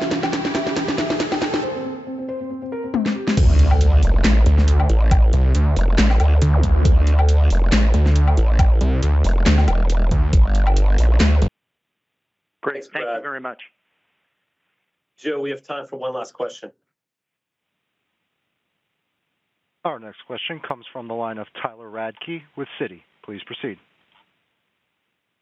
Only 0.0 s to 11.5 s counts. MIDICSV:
0, 0, Header, 1, 9, 480
1, 0, Start_track
1, 0, Key_signature, -1, "minor"
1, 0, Tempo, 434783
1, 1805, Time_signature, 4, 2, 24, 8
1, 12678, End_track
2, 0, Start_track
2, 0, Title_t, "Felt piano"
2, 0, Program_c, 0, 0
2, 16, Note_on_c, 0, 67, 65
2, 106, Note_off_c, 0, 67, 0
2, 124, Note_on_c, 0, 67, 66
2, 233, Note_off_c, 0, 67, 0
2, 364, Note_on_c, 0, 67, 66
2, 474, Note_off_c, 0, 67, 0
2, 496, Note_on_c, 0, 67, 65
2, 586, Note_off_c, 0, 67, 0
2, 603, Note_on_c, 0, 76, 95
2, 713, Note_off_c, 0, 76, 0
2, 736, Note_on_c, 0, 67, 66
2, 826, Note_off_c, 0, 67, 0
2, 844, Note_on_c, 0, 67, 65
2, 953, Note_off_c, 0, 67, 0
2, 975, Note_on_c, 0, 67, 64
2, 1065, Note_off_c, 0, 67, 0
2, 1083, Note_on_c, 0, 76, 93
2, 1193, Note_off_c, 0, 76, 0
2, 1216, Note_on_c, 0, 67, 64
2, 1306, Note_off_c, 0, 67, 0
2, 1324, Note_on_c, 0, 67, 67
2, 1433, Note_off_c, 0, 67, 0
2, 1455, Note_on_c, 0, 67, 66
2, 1545, Note_off_c, 0, 67, 0
2, 1563, Note_on_c, 0, 79, 91
2, 1673, Note_off_c, 0, 79, 0
2, 1696, Note_on_c, 0, 67, 65
2, 1786, Note_off_c, 0, 67, 0
2, 1803, Note_on_c, 0, 72, 101
2, 1913, Note_off_c, 0, 72, 0
2, 1935, Note_on_c, 0, 60, 67
2, 2025, Note_off_c, 0, 60, 0
2, 2043, Note_on_c, 0, 60, 65
2, 2153, Note_off_c, 0, 60, 0
2, 2284, Note_on_c, 0, 60, 66
2, 2394, Note_off_c, 0, 60, 0
2, 2415, Note_on_c, 0, 60, 63
2, 2505, Note_off_c, 0, 60, 0
2, 2523, Note_on_c, 0, 72, 99
2, 2633, Note_off_c, 0, 72, 0
2, 2655, Note_on_c, 0, 60, 66
2, 2746, Note_off_c, 0, 60, 0
2, 2764, Note_on_c, 0, 60, 64
2, 2873, Note_off_c, 0, 60, 0
2, 2896, Note_on_c, 0, 60, 64
2, 2986, Note_off_c, 0, 60, 0
2, 3004, Note_on_c, 0, 70, 94
2, 3114, Note_off_c, 0, 70, 0
2, 3135, Note_on_c, 0, 60, 66
2, 3226, Note_off_c, 0, 60, 0
2, 3244, Note_on_c, 0, 60, 64
2, 3353, Note_off_c, 0, 60, 0
2, 3376, Note_on_c, 0, 60, 67
2, 3466, Note_off_c, 0, 60, 0
2, 3484, Note_on_c, 0, 67, 90
2, 3593, Note_off_c, 0, 67, 0
2, 3614, Note_on_c, 0, 60, 63
2, 3705, Note_off_c, 0, 60, 0
2, 12678, End_track
3, 0, Start_track
3, 0, Title_t, "String section"
3, 0, Program_c, 1, 48
3, 0, Note_on_c, 1, 48, 84
3, 0, Note_on_c, 1, 52, 77
3, 0, Note_on_c, 1, 55, 76
3, 0, Note_on_c, 1, 64, 78
3, 0, Note_on_c, 1, 67, 92
3, 1760, Note_off_c, 1, 48, 0
3, 1761, Note_off_c, 1, 55, 0
3, 1786, Note_off_c, 1, 52, 0
3, 1786, Note_off_c, 1, 64, 0
3, 1786, Note_off_c, 1, 67, 0
3, 12678, End_track
4, 0, Start_track
4, 0, Title_t, "Detuned saw bass"
4, 0, Program_c, 2, 39
4, 4924, Note_on_c, 2, 38, 99
4, 5387, Note_off_c, 2, 38, 0
4, 5884, Note_on_c, 2, 36, 96
4, 6107, Note_off_c, 2, 36, 0
4, 6124, Note_on_c, 2, 38, 100
4, 6347, Note_off_c, 2, 38, 0
4, 7084, Note_on_c, 2, 38, 102
4, 7307, Note_off_c, 2, 38, 0
4, 7324, Note_on_c, 2, 38, 100
4, 7547, Note_off_c, 2, 38, 0
4, 8765, Note_on_c, 2, 38, 100
4, 9227, Note_off_c, 2, 38, 0
4, 9725, Note_on_c, 2, 36, 95
4, 9948, Note_off_c, 2, 36, 0
4, 9965, Note_on_c, 2, 38, 101
4, 10187, Note_off_c, 2, 38, 0
4, 10444, Note_on_c, 2, 38, 99
4, 10667, Note_off_c, 2, 38, 0
4, 11165, Note_on_c, 2, 38, 99
4, 11387, Note_off_c, 2, 38, 0
4, 12604, Note_on_c, 2, 31, 101
4, 12678, Note_off_c, 2, 31, 0
4, 12678, End_track
5, 0, Start_track
5, 0, Title_t, "Wobble bass"
5, 0, Program_c, 3, 39
5, 3724, Note_on_c, 3, 38, 97
5, 4427, Note_off_c, 3, 38, 0
5, 4444, Note_on_c, 3, 29, 102
5, 4667, Note_off_c, 3, 29, 0
5, 4684, Note_on_c, 3, 33, 94
5, 4907, Note_off_c, 3, 33, 0
5, 5404, Note_on_c, 3, 33, 99
5, 5867, Note_off_c, 3, 33, 0
5, 6364, Note_on_c, 3, 29, 103
5, 6587, Note_off_c, 3, 29, 0
5, 6604, Note_on_c, 3, 33, 98
5, 6827, Note_off_c, 3, 33, 0
5, 6844, Note_on_c, 3, 38, 97
5, 7067, Note_off_c, 3, 38, 0
5, 7564, Note_on_c, 3, 38, 98
5, 8267, Note_off_c, 3, 38, 0
5, 8284, Note_on_c, 3, 29, 103
5, 8507, Note_off_c, 3, 29, 0
5, 8524, Note_on_c, 3, 33, 99
5, 8747, Note_off_c, 3, 33, 0
5, 9245, Note_on_c, 3, 33, 102
5, 9707, Note_off_c, 3, 33, 0
5, 10205, Note_on_c, 3, 29, 102
5, 10427, Note_off_c, 3, 29, 0
5, 10685, Note_on_c, 3, 28, 100
5, 11147, Note_off_c, 3, 28, 0
5, 11405, Note_on_c, 3, 31, 99
5, 12107, Note_off_c, 3, 31, 0
5, 12125, Note_on_c, 3, 34, 99
5, 12347, Note_off_c, 3, 34, 0
5, 12364, Note_on_c, 3, 38, 98
5, 12587, Note_off_c, 3, 38, 0
5, 12678, End_track
6, 0, Start_track
6, 0, Title_t, "Impact"
6, 0, Program_c, 4, 103
6, 3724, Note_on_c, 4, 60, 81
6, 5645, Note_off_c, 4, 60, 0
6, 12678, End_track
7, 0, Start_track
7, 0, Title_t, "Riser"
7, 0, Program_c, 5, 103
7, 0, Note_on_c, 5, 60, 78
7, 1804, Note_off_c, 5, 60, 0
7, 12678, End_track
8, 0, Start_track
8, 0, Title_t, "Zap"
8, 0, Program_c, 6, 103
8, 7216, Note_on_c, 6, 60, 62
8, 7324, Note_off_c, 6, 60, 0
8, 12678, End_track
9, 0, Start_track
9, 0, Title_t, "Drums"
9, 17, Note_on_c, 9, 38, 80
9, 125, Note_off_c, 9, 38, 0
9, 125, Note_on_c, 9, 38, 95
9, 125, Note_on_c, 9, 42, 53
9, 235, Note_off_c, 9, 38, 0
9, 235, Note_off_c, 9, 42, 0
9, 257, Note_on_c, 9, 38, 83
9, 257, Note_on_c, 9, 77, 63
9, 365, Note_off_c, 9, 38, 0
9, 365, Note_on_c, 9, 38, 92
9, 365, Note_on_c, 9, 42, 78
9, 367, Note_off_c, 9, 77, 0
9, 475, Note_off_c, 9, 38, 0
9, 475, Note_off_c, 9, 42, 0
9, 496, Note_on_c, 9, 38, 81
9, 604, Note_off_c, 9, 38, 0
9, 604, Note_on_c, 9, 38, 94
9, 604, Note_on_c, 9, 46, 95
9, 715, Note_off_c, 9, 38, 0
9, 715, Note_off_c, 9, 46, 0
9, 736, Note_on_c, 9, 38, 83
9, 844, Note_off_c, 9, 38, 0
9, 844, Note_on_c, 9, 38, 100
9, 844, Note_on_c, 9, 42, 84
9, 955, Note_off_c, 9, 38, 0
9, 955, Note_off_c, 9, 42, 0
9, 976, Note_on_c, 9, 38, 89
9, 1084, Note_off_c, 9, 38, 0
9, 1084, Note_on_c, 9, 38, 102
9, 1084, Note_on_c, 9, 42, 55
9, 1195, Note_off_c, 9, 38, 0
9, 1195, Note_off_c, 9, 42, 0
9, 1216, Note_on_c, 9, 38, 90
9, 1324, Note_off_c, 9, 38, 0
9, 1324, Note_on_c, 9, 38, 100
9, 1324, Note_on_c, 9, 42, 84
9, 1435, Note_off_c, 9, 38, 0
9, 1435, Note_off_c, 9, 42, 0
9, 1456, Note_on_c, 9, 38, 87
9, 1456, Note_on_c, 9, 77, 54
9, 1564, Note_off_c, 9, 38, 0
9, 1564, Note_on_c, 9, 38, 100
9, 1564, Note_on_c, 9, 42, 56
9, 1566, Note_off_c, 9, 77, 0
9, 1675, Note_off_c, 9, 38, 0
9, 1675, Note_off_c, 9, 42, 0
9, 1696, Note_on_c, 9, 38, 89
9, 1807, Note_off_c, 9, 38, 0
9, 3244, Note_on_c, 9, 48, 64
9, 3355, Note_off_c, 9, 48, 0
9, 3376, Note_on_c, 9, 38, 65
9, 3486, Note_off_c, 9, 38, 0
9, 3616, Note_on_c, 9, 38, 84
9, 3724, Note_on_c, 9, 36, 127
9, 3725, Note_on_c, 9, 42, 86
9, 3725, Note_on_c, 9, 49, 104
9, 3726, Note_off_c, 9, 38, 0
9, 3835, Note_off_c, 9, 36, 0
9, 3835, Note_off_c, 9, 42, 0
9, 3835, Note_off_c, 9, 49, 0
9, 3964, Note_on_c, 9, 42, 58
9, 4075, Note_off_c, 9, 42, 0
9, 4097, Note_on_c, 9, 77, 59
9, 4205, Note_on_c, 9, 42, 80
9, 4207, Note_off_c, 9, 77, 0
9, 4315, Note_off_c, 9, 42, 0
9, 4445, Note_on_c, 9, 46, 92
9, 4555, Note_off_c, 9, 46, 0
9, 4685, Note_on_c, 9, 38, 121
9, 4685, Note_on_c, 9, 39, 95
9, 4685, Note_on_c, 9, 42, 83
9, 4795, Note_off_c, 9, 38, 0
9, 4795, Note_off_c, 9, 39, 0
9, 4795, Note_off_c, 9, 42, 0
9, 4924, Note_on_c, 9, 42, 59
9, 5035, Note_off_c, 9, 42, 0
9, 5056, Note_on_c, 9, 38, 39
9, 5164, Note_on_c, 9, 42, 86
9, 5166, Note_off_c, 9, 38, 0
9, 5275, Note_off_c, 9, 42, 0
9, 5296, Note_on_c, 9, 77, 52
9, 5404, Note_on_c, 9, 42, 55
9, 5406, Note_off_c, 9, 77, 0
9, 5514, Note_off_c, 9, 42, 0
9, 5644, Note_on_c, 9, 36, 127
9, 5644, Note_on_c, 9, 42, 80
9, 5644, Note_on_c, 9, 77, 61
9, 5755, Note_off_c, 9, 36, 0
9, 5755, Note_off_c, 9, 42, 0
9, 5755, Note_off_c, 9, 77, 0
9, 5884, Note_on_c, 9, 42, 55
9, 5995, Note_off_c, 9, 42, 0
9, 6124, Note_on_c, 9, 42, 79
9, 6234, Note_off_c, 9, 42, 0
9, 6364, Note_on_c, 9, 46, 89
9, 6475, Note_off_c, 9, 46, 0
9, 6604, Note_on_c, 9, 38, 125
9, 6604, Note_on_c, 9, 39, 95
9, 6604, Note_on_c, 9, 42, 81
9, 6714, Note_off_c, 9, 38, 0
9, 6714, Note_off_c, 9, 39, 0
9, 6714, Note_off_c, 9, 42, 0
9, 6736, Note_on_c, 9, 38, 40
9, 6736, Note_on_c, 9, 77, 52
9, 6844, Note_off_c, 9, 77, 0
9, 6844, Note_on_c, 9, 42, 54
9, 6844, Note_on_c, 9, 77, 54
9, 6846, Note_off_c, 9, 38, 0
9, 6954, Note_off_c, 9, 42, 0
9, 6954, Note_off_c, 9, 77, 0
9, 7084, Note_on_c, 9, 42, 83
9, 7194, Note_off_c, 9, 42, 0
9, 7324, Note_on_c, 9, 36, 66
9, 7324, Note_on_c, 9, 42, 57
9, 7435, Note_off_c, 9, 36, 0
9, 7435, Note_off_c, 9, 42, 0
9, 7564, Note_on_c, 9, 36, 127
9, 7564, Note_on_c, 9, 42, 79
9, 7675, Note_off_c, 9, 36, 0
9, 7675, Note_off_c, 9, 42, 0
9, 7804, Note_on_c, 9, 42, 53
9, 7914, Note_off_c, 9, 42, 0
9, 7936, Note_on_c, 9, 77, 60
9, 8044, Note_on_c, 9, 42, 78
9, 8046, Note_off_c, 9, 77, 0
9, 8154, Note_off_c, 9, 42, 0
9, 8284, Note_on_c, 9, 46, 88
9, 8394, Note_off_c, 9, 46, 0
9, 8524, Note_on_c, 9, 38, 127
9, 8524, Note_on_c, 9, 39, 93
9, 8524, Note_on_c, 9, 42, 81
9, 8634, Note_off_c, 9, 38, 0
9, 8634, Note_off_c, 9, 39, 0
9, 8634, Note_off_c, 9, 42, 0
9, 8764, Note_on_c, 9, 42, 54
9, 8875, Note_off_c, 9, 42, 0
9, 8896, Note_on_c, 9, 38, 42
9, 9004, Note_on_c, 9, 42, 81
9, 9006, Note_off_c, 9, 38, 0
9, 9115, Note_off_c, 9, 42, 0
9, 9136, Note_on_c, 9, 77, 53
9, 9245, Note_on_c, 9, 42, 53
9, 9247, Note_off_c, 9, 77, 0
9, 9355, Note_off_c, 9, 42, 0
9, 9484, Note_on_c, 9, 42, 79
9, 9484, Note_on_c, 9, 77, 63
9, 9485, Note_on_c, 9, 36, 127
9, 9595, Note_off_c, 9, 36, 0
9, 9595, Note_off_c, 9, 42, 0
9, 9595, Note_off_c, 9, 77, 0
9, 9725, Note_on_c, 9, 42, 53
9, 9835, Note_off_c, 9, 42, 0
9, 9964, Note_on_c, 9, 42, 75
9, 10075, Note_off_c, 9, 42, 0
9, 10205, Note_on_c, 9, 46, 90
9, 10315, Note_off_c, 9, 46, 0
9, 10445, Note_on_c, 9, 38, 123
9, 10445, Note_on_c, 9, 39, 89
9, 10445, Note_on_c, 9, 42, 78
9, 10555, Note_off_c, 9, 38, 0
9, 10555, Note_off_c, 9, 39, 0
9, 10555, Note_off_c, 9, 42, 0
9, 10577, Note_on_c, 9, 38, 41
9, 10577, Note_on_c, 9, 77, 57
9, 10685, Note_off_c, 9, 77, 0
9, 10685, Note_on_c, 9, 42, 51
9, 10685, Note_on_c, 9, 77, 57
9, 10687, Note_off_c, 9, 38, 0
9, 10796, Note_off_c, 9, 42, 0
9, 10796, Note_off_c, 9, 77, 0
9, 10925, Note_on_c, 9, 42, 79
9, 11036, Note_off_c, 9, 42, 0
9, 11165, Note_on_c, 9, 36, 68
9, 11165, Note_on_c, 9, 42, 52
9, 11275, Note_off_c, 9, 36, 0
9, 11276, Note_off_c, 9, 42, 0
9, 11405, Note_on_c, 9, 36, 123
9, 11405, Note_on_c, 9, 42, 79
9, 11515, Note_off_c, 9, 36, 0
9, 11515, Note_off_c, 9, 42, 0
9, 11645, Note_on_c, 9, 42, 51
9, 11755, Note_off_c, 9, 42, 0
9, 11777, Note_on_c, 9, 77, 66
9, 11885, Note_on_c, 9, 42, 77
9, 11887, Note_off_c, 9, 77, 0
9, 11996, Note_off_c, 9, 42, 0
9, 12125, Note_on_c, 9, 46, 94
9, 12236, Note_off_c, 9, 46, 0
9, 12365, Note_on_c, 9, 38, 120
9, 12365, Note_on_c, 9, 39, 88
9, 12365, Note_on_c, 9, 42, 78
9, 12476, Note_off_c, 9, 38, 0
9, 12476, Note_off_c, 9, 39, 0
9, 12476, Note_off_c, 9, 42, 0
9, 12605, Note_on_c, 9, 42, 51
9, 12678, Note_off_c, 9, 42, 0
9, 12678, End_track
0, 0, End_of_file